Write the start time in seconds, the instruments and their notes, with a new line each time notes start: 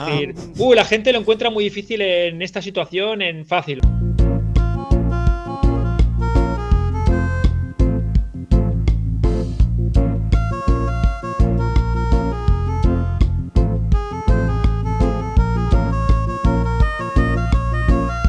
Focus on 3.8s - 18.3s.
3.83 fingered electric bass A#1, kick
4.01 tonewheel organ A#2 F3
4.18 fingered electric bass A1, clean electric guitar F3 A#3 C#4 F4, tonewheel organ A#3 C#4 F4, reed electric piano C#4 F4 A#4 C#5, kick, closed hi-hat
4.56 fingered electric bass A1, melodica F4, kick, cross-stick
4.74 tonewheel organ A#2 F3, melodica C#4
4.91 fingered electric bass A#1, clean electric guitar F3 A#3 C#4 F4, tonewheel organ A#3 C#4 F4, reed electric piano C#4 F4 A#4 C#5, kick, closed hi-hat
5.11 melodica F4
5.27 kick
5.45 tonewheel organ A#2 F3, melodica C#4
5.63 fingered electric bass A#1, clean electric guitar F3 A#3 C#4 F4, tonewheel organ A#3 C#4 F4, reed electric piano C#4 F4 A#4 C#5, kick, closed hi-hat
5.76 melodica G#4
5.82 tonewheel organ A#2 F3, melodica F4
5.99 fingered electric bass A#1, kick, cross-stick
6.18 tonewheel organ A#2 F3, melodica A#4
6.35 clean electric guitar F3 A#3 C#4 F4, tonewheel organ A#3 C#4 F4, reed electric piano C#4 F4 A#4 C#5, kick, cross-stick, closed hi-hat
6.57 melodica G#4
6.72 fingered electric bass F1, kick
6.90 tonewheel organ F2 C3, melodica A4
7.06 fingered electric bass F1, clean electric guitar F3 A3 C4 F4, tonewheel organ A3 C4 F4, reed electric piano C4 F4 A4 C5, kick, closed hi-hat
7.11 melodica C5
7.44 fingered electric bass F1, kick, cross-stick
7.62 tonewheel organ F2 C3
7.79 fingered electric bass A1, clean electric guitar F3 A3 C4 F4, tonewheel organ A3 C4 F4, reed electric piano C4 F4 A4 C5, kick, closed hi-hat
8.15 kick
8.34 tonewheel organ F2 C3
8.51 fingered electric bass A1, clean electric guitar F3 A3 C4 F4, tonewheel organ A3 C4 F4, reed electric piano C4 F4 A4 C5, kick, closed hi-hat
8.70 tonewheel organ F2 C3
8.88 fingered electric bass A1, kick, cross-stick
9.06 tonewheel organ F2 C3
9.23 clean electric guitar F3 A3 C4 F4, tonewheel organ A3 C4 F4, reed electric piano C4 F4 A4 C5, kick, open hi-hat
9.42 tonewheel organ F2 C3
9.60 fingered electric bass A#1, kick, hi-hat pedal
9.78 tonewheel organ A#2 F3
9.94 fingered electric bass A1, clean electric guitar F3 A#3 C#4 F4, tonewheel organ A#3 C#4 F4, reed electric piano C#4 F4 A#4 C#5, kick, closed hi-hat
10.32 fingered electric bass A1, melodica F5, kick, cross-stick
10.51 tonewheel organ A#2 F3, melodica C#5
10.67 fingered electric bass A#1, clean electric guitar F3 A#3 C#4 F4, tonewheel organ A#3 C#4 F4, reed electric piano C#4 F4 A#4 C#5, kick, closed hi-hat
10.87 melodica F5
11.04 kick
11.23 tonewheel organ A#2 F3, melodica C#5
11.39 fingered electric bass A#1, clean electric guitar F3 A#3 C#4 F4, tonewheel organ A#3 C#4 F4, reed electric piano C#4 F4 A#4 C#5, kick, closed hi-hat
11.59 tonewheel organ A#2 F3, melodica A#4
11.76 fingered electric bass A#1, kick, cross-stick
11.94 tonewheel organ A#2 F3, melodica A#4
12.11 clean electric guitar F3 A#3 C#4 F4, tonewheel organ A#3 C#4 F4, reed electric piano C#4 F4 A#4 C#5, kick, closed hi-hat
12.31 melodica G#4
12.48 fingered electric bass F1, kick
12.66 tonewheel organ F2 C3, melodica A4
12.83 fingered electric bass F1, clean electric guitar F3 A3 C4 F4, tonewheel organ A3 C4 F4, reed electric piano C4 F4 A4 C5, melodica F4, kick, closed hi-hat
13.21 fingered electric bass F1, kick, cross-stick
13.39 tonewheel organ F2 C3
13.55 fingered electric bass A1, clean electric guitar F3 A3 C4 F4, tonewheel organ A3 C4 F4, reed electric piano C4 F4 A4 C5, kick, closed hi-hat
13.92 melodica G#4, kick
14.11 tonewheel organ F2 C3, melodica A4
14.27 fingered electric bass A1, clean electric guitar F3 A3 C4 F4, tonewheel organ A3 C4 F4, reed electric piano C4 F4 A4 C5, melodica C5, kick, closed hi-hat
14.47 tonewheel organ F2 C3, melodica G#4
14.64 fingered electric bass A1, kick, cross-stick
14.83 tonewheel organ F2 C3, melodica A4
15.00 clean electric guitar F3 A3 C4 F4, tonewheel organ A3 C4 F4, reed electric piano C4 F4 A4 C5, melodica G#4, kick, cross-stick, closed hi-hat
15.19 tonewheel organ F2 C3, melodica A4
15.37 fingered electric bass A#1, melodica A#4, kick
15.55 tonewheel organ A#2 F3, melodica G#4
15.71 fingered electric bass A1, clean electric guitar F3 A#3 C#4 F4, tonewheel organ A#3 C#4 F4, reed electric piano C#4 F4 A#4 C#5, melodica A#4, kick, closed hi-hat
15.91 melodica C#5
16.09 fingered electric bass A1, kick, cross-stick
16.27 tonewheel organ A#2 F3, melodica C#5
16.44 fingered electric bass A#1, clean electric guitar F3 A#3 C#4 F4, tonewheel organ A#3 C#4 F4, reed electric piano C#4 F4 A#4 C#5, melodica A#4, kick, closed hi-hat
16.64 melodica A#4
16.80 melodica D#5, kick
16.99 tonewheel organ A#2 F3, melodica C#5
17.16 fingered electric bass A#1, clean electric guitar F3 A#3 C#4 F4, tonewheel organ A#3 C#4 F4, reed electric piano C#4 F4 A#4 C#5, melodica D#5, kick, closed hi-hat
17.35 tonewheel organ A#2 F3, melodica F5
17.52 fingered electric bass A#1, melodica C#5, kick, cross-stick
17.72 tonewheel organ A#2 F3, melodica D#5
17.88 clean electric guitar F3 A#3 C#4 F4, tonewheel organ A#3 C#4 F4, reed electric piano C#4 F4 A#4 C#5, melodica C#5, kick, closed hi-hat
18.08 melodica F5
18.25 fingered electric bass F1, kick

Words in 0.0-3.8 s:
decir, uh, la gente lo encuentra muy difícil en esta situación, en fácil.